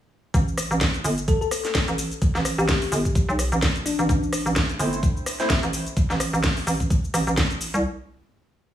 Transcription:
0.34 A1, kick, closed hi-hat, cabasa
0.48 cabasa
0.58 cross-stick, open hi-hat, cabasa
0.71 A1, cabasa
0.81 kick, snare, closed hi-hat, cabasa
0.94 closed hi-hat, cabasa
1.04 G1, open hi-hat, cabasa
1.18 closed hi-hat, cabasa
1.28 A4, kick, closed hi-hat, cabasa
1.41 A4, cabasa
1.51 cross-stick, open hi-hat, cabasa
1.65 snare, closed hi-hat, cabasa
1.75 kick, snare, closed hi-hat, cabasa
1.88 A1, closed hi-hat, cabasa
1.98 open hi-hat, cabasa
2.11 closed hi-hat, cabasa
2.22 kick, closed hi-hat, cabasa
2.35 A1, snare, cabasa
2.45 cross-stick, open hi-hat, cabasa
2.58 A1 G4, cabasa
2.69 kick, snare, closed hi-hat, cabasa
2.82 open hi-hat, cabasa
2.92 G1, open hi-hat, cabasa
3.05 kick, closed hi-hat, cabasa
3.15 kick, closed hi-hat, cabasa
3.29 B1, cabasa
3.39 cross-stick, open hi-hat, cabasa
3.52 A1, closed hi-hat, cabasa
3.62 kick, snare, closed hi-hat, cabasa
3.76 closed hi-hat, cabasa
3.86 D4, open hi-hat, cabasa
3.99 A1, closed hi-hat, cabasa
4.09 A1, kick, closed hi-hat, cabasa
4.23 cabasa
4.33 cross-stick, open hi-hat, cabasa
4.46 A1, cabasa
4.56 kick, snare, closed hi-hat, cabasa
4.69 closed hi-hat, cabasa
4.79 G1 A3 C4 E4 C5, open hi-hat, cabasa
4.93 closed hi-hat, cabasa
5.03 kick, closed hi-hat, cabasa
5.17 cabasa
5.26 cross-stick, open hi-hat, cabasa
5.40 A3 C4 E4 C5, snare, cabasa
5.50 kick, snare, closed hi-hat, cabasa
5.63 A1, closed hi-hat, cabasa
5.73 open hi-hat, cabasa
5.87 closed hi-hat, cabasa
5.97 kick, closed hi-hat, cabasa
6.10 A1, snare, cabasa
6.20 cross-stick, open hi-hat, cabasa
6.33 A1, cabasa
6.44 kick, snare, closed hi-hat, cabasa
6.57 open hi-hat, cabasa
6.67 A1, open hi-hat, cabasa
6.80 kick, closed hi-hat, cabasa
6.90 kick, closed hi-hat, cabasa
7.04 cabasa
7.14 A1, cross-stick, open hi-hat, cabasa
7.27 A1, closed hi-hat, cabasa
7.37 kick, snare, closed hi-hat, cabasa
7.51 closed hi-hat, cabasa
7.61 open hi-hat, cabasa
7.74 C2, closed hi-hat, cabasa

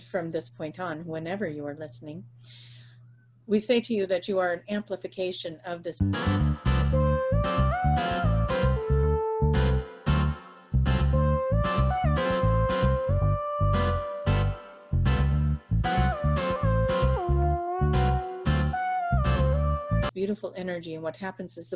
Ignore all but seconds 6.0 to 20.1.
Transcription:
6.01 G2
6.13 F3 B3 D4 A4
6.27 G2
6.40 D2
6.66 C2 F3 B3 D4 A4
6.79 C#2
6.92 D2 C5
7.32 A1 D5
7.44 F#3 C4 F4 A4, muted fingered electric bass stroke
7.58 C2
7.71 F#5
7.84 D2
7.97 F#3 C4 F4 A4 F5
8.11 muted fingered electric bass stroke
8.24 A1 D5
8.49 F#3 C4 F4 B4 C5, muted fingered electric bass stroke
8.63 C2 C5
8.76 A4
8.90 C#2
9.03 D2
9.42 D2
9.54 C2 F#3 C4 F4 B4
10.07 D2 F#3 C4 F4 A4
10.74 C2
10.86 C2 F#3 C4 F4 A4
11.00 C#2
11.13 D2 C5
11.52 A1 D5
11.64 F#3 C4 F4 A4, muted fingered electric bass stroke
11.78 C2
11.91 F#5
12.04 D2 D5
12.16 F#3 C4 F4 A4 C5
12.30 muted fingered electric bass stroke
12.43 A1
12.69 F#3 C4 F4 B4, muted fingered electric bass stroke
12.83 C2
13.09 F#1 D5
13.21 G1
13.61 G1
13.74 F1 G3 B3 F4 B4
14.26 G1 G3 B3 F4 A4
14.93 F1
15.06 C2 G3 B3 F4 A4
15.19 C#2
15.32 D2
15.71 A1
15.84 F#3 C4 F4 A4 F#5
15.97 C2
16.11 D5
16.24 D2
16.36 F#3 C4 F4 A4 C5
16.50 muted fingered electric bass stroke
16.56 D5
16.63 A1 C5
16.89 F#3 C4 F4 B4, muted fingered electric bass stroke
17.02 C2
17.16 F4
17.29 C#2
17.42 D2
17.67 F#4
17.81 D2
17.93 C2 F#3 C4 F4 B4
18.46 D2 F#3 C4 F4 A4
18.73 F#5
18.99 F5
19.12 C2
19.17 D5
19.25 C2 F#3 C4 F4 A4
19.35 C#2 C5
19.52 D2 D5
19.87 D5
19.91 A1
20.03 F#3 C4 F4 A4

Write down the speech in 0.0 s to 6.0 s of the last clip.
from this point on, whenever you are listening, we say to you that you are an amplification of this